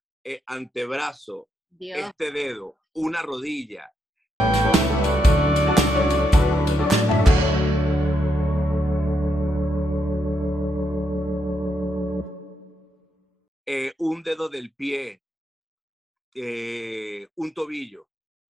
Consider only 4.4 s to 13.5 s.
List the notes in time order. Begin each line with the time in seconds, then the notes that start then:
Already playing: A1 A2 G3 B3 E4 G4 A4 B4 C#5 G5
4.53 snare, ride, tambourine
4.64 B3 E4 G4 A4 C#5
4.73 C#2 E5, snare, clap, ride, tambourine
4.88 B3 E4 G4 A4 E5
5.03 F#4 A4 D5, ride, tambourine
5.24 D2 D3 F#3 C#4 D4 F#4 A4 D5, kick, ride, tambourine
5.56 ride, tambourine
5.66 C#4 D4 F#4 A4 D5
5.77 C#2, snare, clap, ride, tambourine
5.94 C#4 D4 F#4 A4 C#5
6.10 ride, tambourine
6.32 D2 C#4 D4 F#4 A4 B4, kick, ride, tambourine
6.67 ride, tambourine
6.78 C#4 D4 F#4 A4 D5
6.91 A2, snare, clap, tambourine
7.08 C#4 D4 F#4 A4 E5, mid tom
7.24 D2 F#3 A3 D4 F#4 A4 C#5, kick, clap, crash